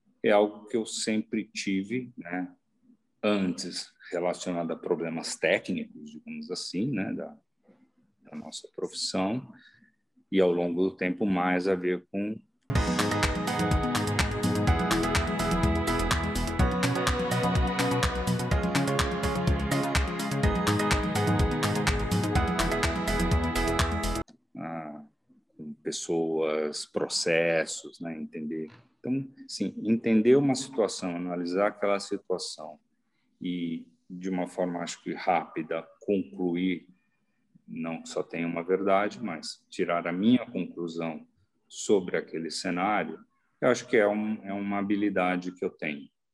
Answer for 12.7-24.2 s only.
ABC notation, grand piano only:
X:1
M:4/4
L:1/16
Q:1/4=125
K:G#m
V:1 name="Grand piano"
[B,DGd]3 [B,DGd]3 [B,DGf]8- [B,DGf]2 | [B,EGf]3 [B,EGe]3 [B,EGe]4 [B,EGe]6 | [B,CFc]3 [B,CFc]3 [B,CFd]8- [B,CFd]2 | [G,C^Ed]3 [G,CEc]3 [G,CEc]4 [G,CEd]6 |
[B,DGd]3 [B,DGd]3 [B,DGf]8- [B,DGf]2 | [B,EGf]3 [B,EGe]3 [B,EGe]4 [B,EGe]6 |]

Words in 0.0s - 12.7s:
é algo que eu sempre tive, né, antes relacionado a problemas técnicos, digamos assim, né, da, da nossa profissão, e ao longo do tempo mais a ver com